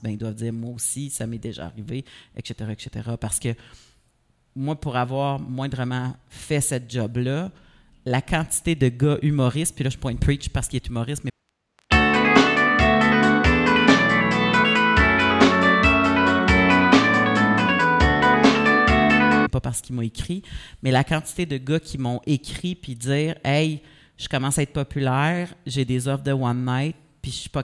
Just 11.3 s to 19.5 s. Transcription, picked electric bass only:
11.92 D2
12.79 D2
13.45 E2
13.88 B1
14.97 F#2
15.83 F#2
16.48 F#2
16.93 A1
18.00 D2
18.87 D2

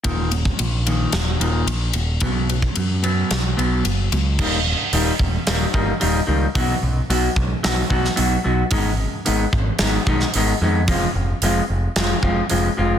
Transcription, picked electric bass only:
0.05 D#1
0.60 A#1
1.13 D#1
1.40 D#1
1.67 A#1
1.94 D#1
2.22 B1
2.77 F#2
3.31 B1
3.58 B1
3.85 F#1
4.12 C#2
4.93 D#1
5.19 D#1
5.48 D#1
5.74 G1
6.03 D#1
6.28 C#2
6.55 B1
6.83 B1
7.10 B1
7.36 B1
7.65 B1
7.90 B1
8.18 B1
8.46 B1
8.71 G#1
9.28 G#1
9.53 G#1
9.80 G#1
10.07 B1
10.35 G#1
10.61 F2
10.88 F1
11.15 F1
11.42 F1
11.70 F1
11.96 F1
12.23 F1
12.51 F1
12.79 F1

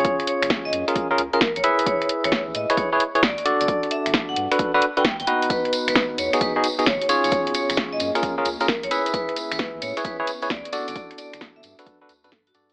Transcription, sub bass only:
0.42 F#1
0.65 F#1
0.73 F#2
1.18 C#2
1.56 A#1
2.24 A1
2.47 A1
2.55 A2
3.23 C#2
3.61 G1
4.06 G1
4.29 G1
4.37 G2
5.20 G1
5.88 E1
6.11 E1
6.18 E2
6.86 G#1
7.24 F#1
7.70 F#1
7.93 F#1
8.00 F#2
8.46 C#2
8.83 A#1
9.52 A1
9.74 A1
9.82 A2
10.50 C#2
10.88 G1
11.33 G1
11.56 G1
11.64 G2
12.09 D2
12.24 G2
12.55 G2

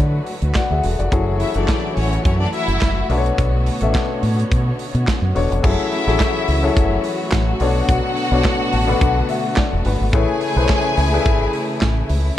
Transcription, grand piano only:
Already playing: D3 D4 E4 F#4 B4 C#5
0.00 D5
0.56 F#4 D5 F#5
0.71 G#4 E5
0.85 A4 F#5
0.99 F#4 D5
1.11 F#3 C#4 E4 G#4 A4
1.55 F#3 A3 E4 G#4 A4
3.10 B2 B3 D4 A4 B4
3.18 C#5
3.81 B2 B3 C#4 A4 E5
3.88 D4
5.35 B2 B3 D4 A4 C#5
5.63 F#3 C#4 E4 G#4 A4
6.07 F#3 C#4 E4 G#4 A4
6.63 F#3 C#4 E4 G#4 A4
7.61 B2 B3 D4 A4 C#5
8.31 B2 B3 D4 A4 C#5
8.73 A5
8.87 B2 B3 D4 A4 B4
9.01 F#5
9.29 E5
9.58 D5
9.86 B4
10.13 A3 E4 G#4 B4 C#5
10.56 A3 E4 G#4 B4 C5
10.64 C#5
11.12 A3 E4 G#4 B4 D5
11.21 E5

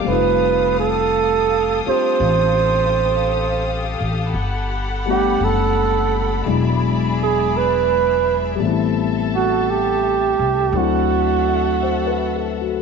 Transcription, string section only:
Already playing: F5
0.05 G4 A4 D#6
4.32 F#5 B5
6.46 G#4 D5 E5
8.58 A4 A5
10.72 A4 E5 F#5

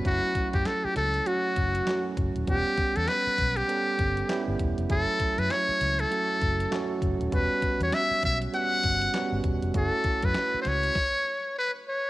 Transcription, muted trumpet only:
0.06 F#4
0.50 F#4 G4
0.66 A4
0.84 G4
0.96 A4
1.27 F#4
2.48 G4
2.96 A4
3.08 B4
3.57 G4
4.91 A4
5.39 B4
5.51 C#5
6.00 A4
7.33 B4
7.83 C#5
7.94 E5
8.25 E5
8.55 F#5
9.77 A4
10.25 B4
10.62 C5
10.67 C#5
11.58 B4
11.88 C#5

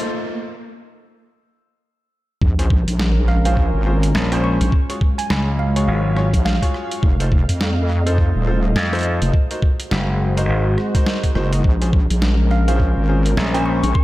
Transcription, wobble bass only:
2.42 A#1
2.87 A#1
3.74 G#1
4.61 A#1
6.33 A#1
7.03 F1
7.49 F2
8.35 D#1
9.22 F1
11.35 F#1
11.64 A#1
12.10 A#1
12.97 G#1
13.83 A#1

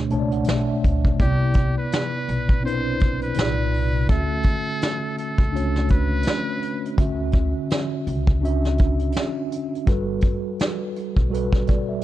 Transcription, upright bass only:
0.12 C#2
0.48 B1
0.85 D2
1.05 C#2
1.20 C2
2.29 B1
3.38 C2
4.10 D2
5.39 C#2
6.98 D2
8.07 C#2
9.87 G1
11.17 B1

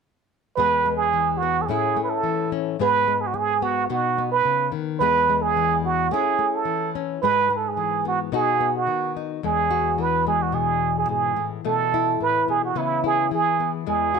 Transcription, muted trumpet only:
0.56 B4
0.97 G#4
1.37 F#4
1.62 G#4 A4
2.04 B4
2.09 A4
2.82 B4
3.21 G#4
3.27 F#4
3.35 G#4
3.63 F#4
3.90 F#4
4.31 B4
5.00 B4
5.42 G#4
5.85 F#4
6.12 G#4
6.54 A4
7.22 B4
7.57 A4
7.68 G#4
8.08 F#4
8.35 G#4
8.77 F#4
9.45 G#4
10.01 B4
10.28 G#4
10.42 F#4
10.55 G#4
10.98 G#4
11.11 G#4
11.66 A4
12.22 B4
12.50 G#4
12.65 F#4
12.78 E4
13.06 G#4
13.34 G#4
13.89 G#4

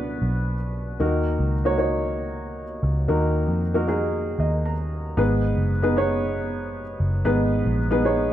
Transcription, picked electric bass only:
Already playing: C#2
0.22 B1
1.00 D#2
1.39 C#2
2.83 C#2
3.09 D#2
3.48 F2
4.39 D#2
5.17 G#1
5.57 F#1
7.00 F#1
7.26 G#1
7.66 A#1

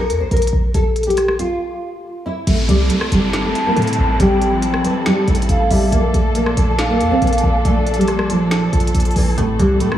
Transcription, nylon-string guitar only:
0.00 A#4
0.20 C5
0.31 A#4
0.74 A4
1.07 G4
1.39 F4
2.26 E4
2.47 A3
2.68 G3
2.90 A3
3.12 G3
3.44 A3
3.66 A#3
3.77 A3
4.20 G3
4.52 F3
4.84 E3
5.06 G3
5.28 A3
5.71 G3
5.92 A#3
6.14 A3
6.35 A#3
6.58 A3
6.90 A#3
7.11 C4
7.22 A#3
7.65 A3
7.98 G3
8.30 F3
9.16 E3
9.38 A3
9.59 G3
9.81 A3

